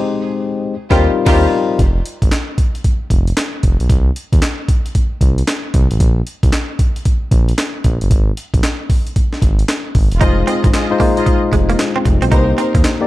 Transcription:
Already playing: G#3 C4 D#4 G4 C5
0.90 D#2 G3 C4 D#4 F4 G4 A#4 C5, kick, snare
1.26 D#2 G3 C4 D#4 F4 G4 A#4 C5, kick, snare, crash
1.79 F1, kick, closed hi-hat
2.06 closed hi-hat
2.22 G#1, kick, closed hi-hat
2.32 snare, clap, closed hi-hat
2.58 kick, closed hi-hat
2.75 closed hi-hat
2.84 kick, closed hi-hat
3.10 F1, kick, closed hi-hat
3.27 closed hi-hat
3.37 snare, clap, closed hi-hat
3.63 F1, kick, closed hi-hat
3.80 B1, closed hi-hat
3.90 C2, kick, closed hi-hat
4.16 closed hi-hat
4.33 D#2, kick, closed hi-hat
4.42 snare, clap, closed hi-hat
4.68 kick, closed hi-hat
4.86 closed hi-hat
4.95 kick, closed hi-hat
5.21 C2, kick, closed hi-hat
5.38 closed hi-hat
5.48 snare, clap, closed hi-hat
5.74 C2, kick, closed hi-hat
5.91 A1, closed hi-hat
6.00 A#1, kick, closed hi-hat
6.27 closed hi-hat
6.43 C2, kick, closed hi-hat
6.53 snare, clap, closed hi-hat
6.79 kick, closed hi-hat
6.96 closed hi-hat
7.05 kick, closed hi-hat
7.31 A#1, kick, closed hi-hat
7.49 closed hi-hat
7.58 snare, clap, closed hi-hat
7.84 A#1, kick, closed hi-hat
8.01 G1, closed hi-hat
8.11 G#1, kick, closed hi-hat
8.37 closed hi-hat
8.54 A#1, kick, closed hi-hat
8.63 snare, clap, closed hi-hat
8.90 kick, open hi-hat
9.07 closed hi-hat
9.16 kick, closed hi-hat
9.33 snare
9.42 G#1, kick, closed hi-hat
9.59 closed hi-hat
9.69 snare, clap, closed hi-hat
9.95 G#1, kick, open hi-hat
10.12 E1, closed hi-hat
10.21 F1 G#3 D#4 F4 G#4 C5 D#5, kick, closed hi-hat
10.47 C4 F4 G#4 D#5, closed hi-hat
10.64 G#1, muted clean electric guitar stroke, kick, closed hi-hat
10.73 F4 G#4 D#5, snare, clap, closed hi-hat
10.90 G#3 D#4 F4 C5
11.00 G#3 A#3 D#4 F4 C5, kick, open hi-hat
11.17 F4 G#4 D#5, closed hi-hat
11.26 muted clean electric guitar stroke, kick, closed hi-hat
11.52 F1 G#3, kick, closed hi-hat
11.70 A#3, closed hi-hat
11.79 snare, clap, closed hi-hat
11.96 C4
12.05 F1, muted clean electric guitar stroke, kick, closed hi-hat
12.22 B1 C4, closed hi-hat
12.31 C2 A#3 D#4 G4 A#4 B4 C5, kick, closed hi-hat
12.39 C5
12.58 C4 D#4 A#4 C5, closed hi-hat
12.75 D#2, muted clean electric guitar stroke, kick, closed hi-hat
12.84 snare, clap, closed hi-hat
13.01 A#3 D#4 G4 D5

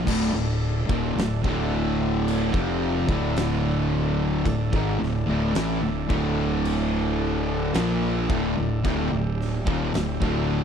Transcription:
0.05 D1 D2 A2 D4 A4 E5, kick, crash
0.33 D1 D2 A2
0.88 D#1 D#2 A#2, kick
1.16 D1 D2 A2, snare, crash
1.44 D1 D2 A2 D3, kick
2.28 crash
2.52 F1 F2 C3 F3, kick
3.08 D1 D2 A2 D3, kick
3.36 snare, crash
4.44 D1 D2 A2, kick, crash
4.73 G#1 G#2 D#3, kick
5.00 D1 D2 A2, snare
5.28 D1 D2 A2
5.54 A1 A2 E3, snare, crash
5.83 D1 D2 A2
6.09 D1 D2 A2 D3, kick
6.65 crash
7.74 A#1 A#2 F3 A#3, snare, crash
8.29 D1 D2 A2, kick
8.57 D1 D2 A2
8.84 D1 D2 A2 G4, kick, crash
9.11 D1 D2 A2
9.41 snare
9.67 D#1 D#2 A#2, kick
9.94 D1 D2 A2, snare, crash
10.21 D1 D2 A2 D3, kick

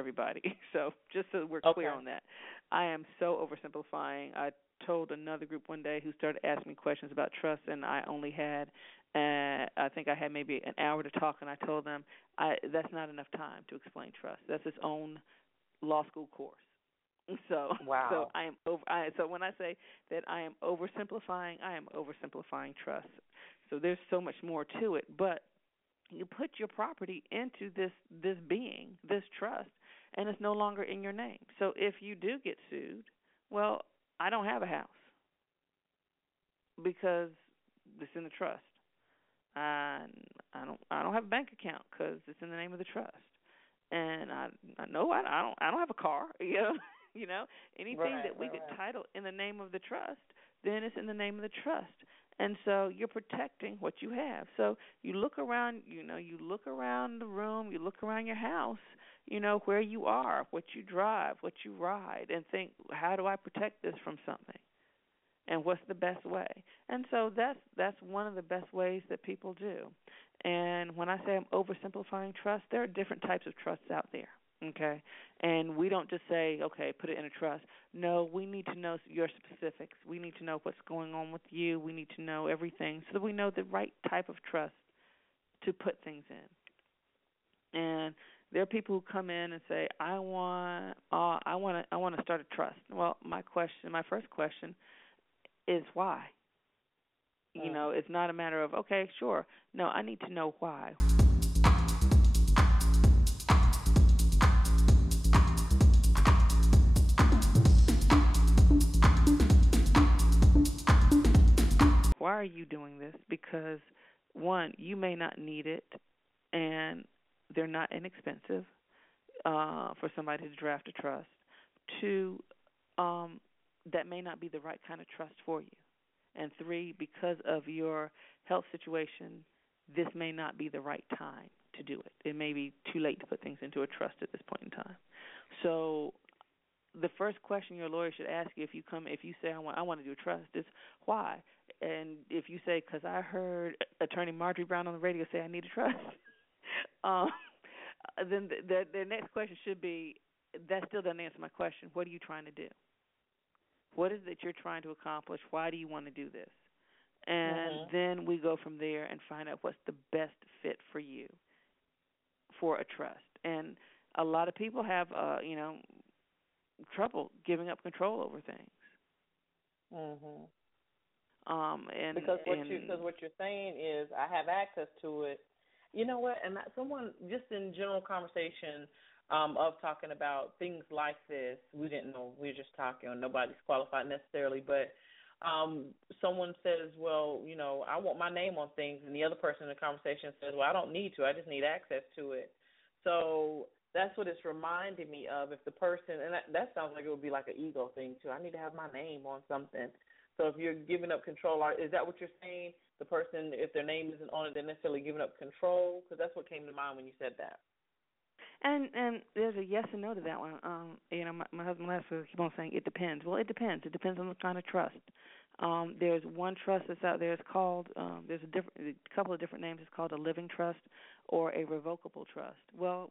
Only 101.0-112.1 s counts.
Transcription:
Already playing: A1
101.09 closed hi-hat, shaker
101.19 kick, closed hi-hat, shaker
101.42 open hi-hat, shaker
101.55 A1, closed hi-hat, shaker
101.65 kick, clap, closed hi-hat, shaker
101.78 closed hi-hat
101.88 open hi-hat, shaker
102.01 C2, closed hi-hat, shaker
102.11 kick, closed hi-hat, shaker
102.25 open hi-hat
102.35 A1, open hi-hat, shaker
102.47 G1, closed hi-hat, shaker
102.58 kick, clap, closed hi-hat, shaker
102.81 A1, open hi-hat, shaker
102.94 closed hi-hat, shaker
103.04 kick, closed hi-hat, shaker
103.17 G1
103.27 open hi-hat, shaker
103.40 closed hi-hat, shaker
103.50 kick, clap, closed hi-hat, shaker
103.63 E1, closed hi-hat
103.73 open hi-hat, shaker
103.86 A1, closed hi-hat, shaker
103.96 A1, kick, closed hi-hat, shaker
104.09 closed hi-hat
104.19 A1, open hi-hat, shaker
104.32 G1, closed hi-hat, shaker
104.42 kick, clap, closed hi-hat, shaker
104.65 A1, open hi-hat, shaker
104.78 closed hi-hat, shaker
104.88 kick, closed hi-hat, shaker
105.11 open hi-hat, shaker
105.24 A1, closed hi-hat, shaker
105.34 kick, clap, closed hi-hat, shaker
105.47 closed hi-hat
105.58 open hi-hat, shaker
105.71 C2, closed hi-hat, shaker
105.81 kick, closed hi-hat, shaker
105.94 open hi-hat
106.04 A1, open hi-hat, shaker
106.17 G1, clap, closed hi-hat, shaker
106.27 kick, clap, closed hi-hat, shaker
106.40 closed hi-hat
106.50 A1, open hi-hat, shaker
106.63 closed hi-hat, shaker
106.73 kick, closed hi-hat, shaker
106.86 G1
106.96 kick, open hi-hat, shaker
107.09 closed hi-hat, shaker
107.19 kick, clap, closed hi-hat, high tom, shaker
107.32 A1, closed hi-hat, high tom
107.42 G1, open hi-hat, shaker
107.55 A2, closed hi-hat, mid tom, shaker
107.65 A1, kick, closed hi-hat, crash, shaker
107.78 closed hi-hat
107.88 A1, snare, open hi-hat, shaker
108.01 G1, closed hi-hat, shaker
108.11 kick, clap, closed hi-hat, high conga, shaker
108.34 A1, open hi-hat, shaker
108.47 closed hi-hat, shaker
108.58 kick, closed hi-hat, shaker
108.71 high conga
108.81 open hi-hat, shaker
108.94 A1, closed hi-hat, shaker
109.04 kick, clap, closed hi-hat, shaker
109.17 closed hi-hat
109.27 open hi-hat, high conga, shaker
109.40 C2, snare, closed hi-hat, shaker
109.50 kick, closed hi-hat, shaker
109.63 open hi-hat
109.73 A1, snare, open hi-hat, shaker
109.86 G1, closed hi-hat, shaker
109.96 kick, clap, closed hi-hat, high conga, shaker
110.19 A1, open hi-hat, shaker
110.32 closed hi-hat, shaker
110.42 kick, closed hi-hat, shaker
110.55 G1, high conga
110.65 open hi-hat, shaker
110.78 closed hi-hat, shaker
110.88 kick, clap, closed hi-hat, shaker
111.01 E1, closed hi-hat
111.12 open hi-hat, high conga, shaker
111.24 A1, snare, closed hi-hat, shaker
111.35 A1, kick, closed hi-hat, shaker
111.48 closed hi-hat
111.58 A1, snare, open hi-hat, shaker
111.71 G1, closed hi-hat, shaker
111.81 kick, clap, closed hi-hat, high conga, shaker
112.04 A1, open hi-hat, shaker

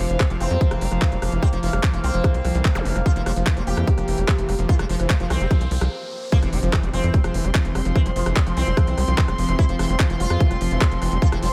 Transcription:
Already playing: F3 A#3 F5
0.00 F3
0.10 F1 E3, closed hi-hat
0.20 C3 G#3, kick, cross-stick, clap, closed hi-hat
0.30 F1 C3 F3, closed hi-hat
0.40 F1 E3 C4, cross-stick, open hi-hat
0.51 F2 G#3, closed hi-hat
0.61 F3, kick, closed hi-hat
0.71 F1 E3, cross-stick, closed hi-hat
0.81 F1 G#3, open hi-hat
0.91 F1 F3, cross-stick, closed hi-hat
1.02 E3, kick, clap, closed hi-hat
1.12 F1 G#3, closed hi-hat
1.22 F1 F3, cross-stick, open hi-hat
1.32 F1 E3, closed hi-hat
1.42 G#3 C4, kick, cross-stick, closed hi-hat
1.53 F1 F3, closed hi-hat
1.63 F1 E3 F3, open hi-hat
1.73 F1 G#3, cross-stick, closed hi-hat
1.83 F3, kick, clap, closed hi-hat
1.93 F1 E3 F3, cross-stick, closed hi-hat
2.04 C2 G#3 C4, open hi-hat
2.14 F1 F3, closed hi-hat
2.24 E3, kick, cross-stick, closed hi-hat
2.34 C2 G#3, closed hi-hat
2.45 C2 F3, cross-stick, open hi-hat
2.55 C2 E3, closed hi-hat
2.65 G#3, kick, clap, closed hi-hat
2.75 F1 F3, cross-stick, closed hi-hat, zap
2.85 F1 E3, open hi-hat
2.96 F1 G#3, cross-stick, closed hi-hat
3.06 F3 F4, kick, closed hi-hat, riser
3.16 F1 E3 F3, closed hi-hat
3.26 F1 F3 G#3, cross-stick, open hi-hat
3.36 F1 F3, closed hi-hat
3.47 E3 F3, kick, cross-stick, clap, closed hi-hat
3.57 F1 F3 G#3, closed hi-hat
3.67 F1 F3 G4, open hi-hat
3.77 F2 E3, cross-stick, closed hi-hat
3.87 G#3, kick, closed hi-hat
3.98 F1 F3, cross-stick, closed hi-hat
4.08 F1 E3, open hi-hat
4.18 F1 G#3, closed hi-hat
4.28 F3, kick, cross-stick, clap, closed hi-hat
4.38 F1 E3, closed hi-hat
4.49 F1 G#3, cross-stick, open hi-hat
4.59 F1 F3, closed hi-hat
4.69 E3 F4, kick, closed hi-hat
4.79 F1 F3 G#3, cross-stick, closed hi-hat
4.89 F1 F3, open hi-hat
5.00 F1 E3, cross-stick, closed hi-hat
5.10 F3 G#3, kick, clap, closed hi-hat
5.20 F1 F3, closed hi-hat
5.30 C2 E3 C4, cross-stick, open hi-hat
5.40 F1 G#3, closed hi-hat
5.51 F3, kick, cross-stick, closed hi-hat
5.61 C2 E3, closed hi-hat
5.71 C2 F3, open hi-hat
5.81 C2 F3, cross-stick, closed hi-hat
6.32 F3 A#3 C4, kick, closed hi-hat, impact
6.42 F1 C3 E3, cross-stick, closed hi-hat
6.53 F1 C3 F3 G#3, open hi-hat
6.63 F1 F3, closed hi-hat
6.73 E3, kick, cross-stick, clap, closed hi-hat
6.83 F1 C3 G#3, closed hi-hat
6.93 F1 F3 C4, cross-stick, open hi-hat
7.04 F2 E3, closed hi-hat
7.14 G#3 C6, kick, closed hi-hat
7.24 F1 F3, cross-stick, closed hi-hat
7.34 F1 E3, open hi-hat
7.45 F1 G#3, cross-stick, closed hi-hat
7.55 F3, kick, clap, closed hi-hat
7.65 F1 E3, closed hi-hat
7.75 F1 G#3, cross-stick, open hi-hat
7.85 F1 F3, closed hi-hat
7.96 E3 C4, kick, cross-stick, closed hi-hat
8.06 F1 F3 G#3, closed hi-hat
8.16 F1 F3, open hi-hat
8.26 F1 E3, cross-stick, closed hi-hat
8.36 F3 G#3, kick, clap, closed hi-hat
8.47 F1 F3, cross-stick, closed hi-hat
8.57 C2 E3 C4, open hi-hat
8.67 F1 G#3, closed hi-hat
8.77 F3, kick, cross-stick, closed hi-hat
8.87 C2 E3, closed hi-hat
8.98 C2 G#3, cross-stick, open hi-hat
9.08 C2 F3, closed hi-hat
9.18 E3, kick, clap, closed hi-hat
9.28 F1 G#3, cross-stick, closed hi-hat
9.38 F1 F3, open hi-hat
9.49 F1 E3, cross-stick, closed hi-hat
9.59 G#3 E4, kick, closed hi-hat
9.69 F1 F3, closed hi-hat
9.79 F1 E3 F3, cross-stick, open hi-hat
9.89 F1 G#3, closed hi-hat
10.00 F3, kick, cross-stick, clap, closed hi-hat
10.10 F1 E3 F3, closed hi-hat
10.20 F1 G#3 F4, open hi-hat
10.30 F2 F3, cross-stick, closed hi-hat
10.40 E3, kick, closed hi-hat
10.51 F1 G#3, cross-stick, closed hi-hat
10.61 F1 F3, open hi-hat
10.71 F1 E3, closed hi-hat
10.81 G#3, kick, cross-stick, clap, closed hi-hat
10.91 F1 F3, closed hi-hat
11.02 F1 E3, cross-stick, open hi-hat
11.12 F1 G#3, closed hi-hat
11.22 F3 F4, kick, closed hi-hat
11.32 F1 E3 F3, cross-stick, closed hi-hat
11.43 F1 F3 G#3, open hi-hat

